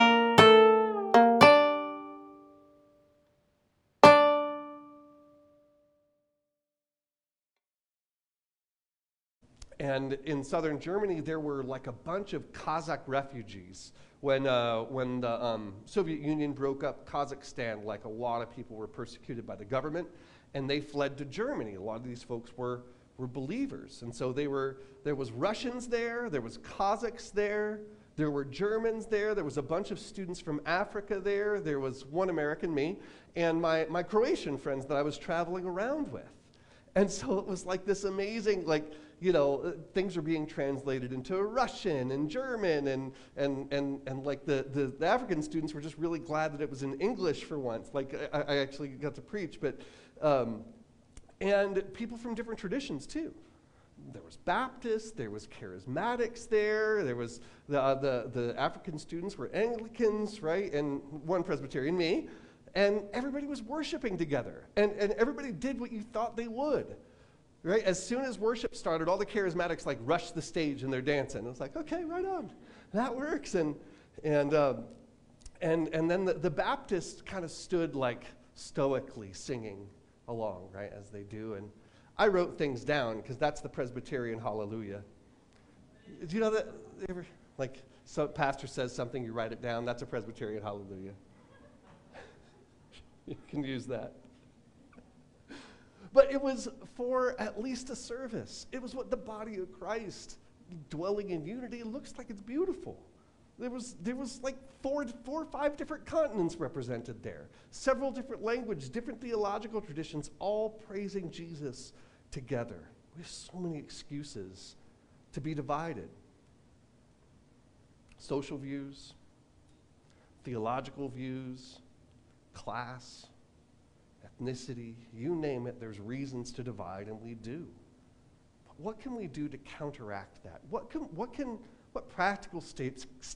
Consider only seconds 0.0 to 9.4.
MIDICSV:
0, 0, Header, 1, 3, 480
1, 0, Start_track
1, 0, Tempo, 1010101
1, 669, Time_signature, 2, 2, 24, 8
1, 669, Tempo, 1188119
1, 1149, Tempo, 1442308
1, 1629, Tempo, 1542416
1, 2109, Tempo, 1466993
1, 3363, End_track
2, 0, Start_track
2, 0, Title_t, "Koto"
2, 0, Program_c, 0, 107
2, 0, Note_on_c, 0, 70, 82
2, 0, Note_on_c, 0, 74, 88
2, 180, Note_on_c, 0, 69, 79
2, 209, Note_off_c, 0, 70, 0
2, 423, Note_off_c, 0, 69, 0
2, 423, Note_on_c, 0, 68, 79
2, 480, Note_off_c, 0, 68, 0
2, 480, Note_on_c, 0, 67, 79
2, 486, Note_off_c, 0, 74, 0
2, 670, Note_on_c, 0, 74, 67
2, 1022, Note_off_c, 0, 67, 0
2, 1366, Note_off_c, 0, 74, 0
2, 1632, Note_on_c, 0, 74, 59
2, 2760, Note_off_c, 0, 74, 0
2, 3363, End_track
3, 0, Start_track
3, 0, Title_t, "Shamisen"
3, 0, Program_c, 1, 106
3, 0, Note_on_c, 1, 58, 65
3, 171, Note_off_c, 1, 58, 0
3, 185, Note_on_c, 1, 57, 64
3, 526, Note_off_c, 1, 57, 0
3, 543, Note_on_c, 1, 58, 62
3, 660, Note_off_c, 1, 58, 0
3, 676, Note_on_c, 1, 62, 66
3, 1369, Note_off_c, 1, 62, 0
3, 1628, Note_on_c, 1, 62, 72
3, 2755, Note_off_c, 1, 62, 0
3, 3363, End_track
0, 0, End_of_file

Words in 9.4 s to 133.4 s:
and in southern Germany, there were like a bunch of Kazakh refugees. When, uh, when the um, Soviet Union broke up Kazakhstan, like a lot of people were persecuted by the government, and they fled to Germany. A lot of these folks were were believers. And so they were, there was Russians there, there was Kazakhs there, there were Germans there, there was a bunch of students from Africa there, there was one American, me, and my, my Croatian friends that I was traveling around with. And so it was like this amazing, like, you know, uh, things were being translated into Russian and German, and, and, and, and like the, the, the African students were just really glad that it was in English for once. Like, I, I actually got to preach, but um, and people from different traditions too. There was Baptists, there was charismatics there, there was the, uh, the, the African students were Anglicans, right? And one Presbyterian, me. And everybody was worshiping together. And, and everybody did what you thought they would. Right? As soon as worship started, all the charismatics like rushed the stage and they're dancing. It was like, okay, right on. That works. And, and, um, and, and then the, the Baptists kind of stood like stoically singing along, right, as they do. And I wrote things down because that's the Presbyterian hallelujah. Do you know that? Ever, like, so pastor says something, you write it down. That's a Presbyterian hallelujah. you can use that. But it was for at least a service. It was what the body of Christ dwelling in unity looks like it's beautiful. There was, there was like four, four or five different continents represented there, several different languages, different theological traditions, all praising Jesus together. We have so many excuses to be divided social views, theological views, class, ethnicity, you name it, there's reasons to divide, and we do. But what can we do to counteract that? What, can, what, can, what practical steps,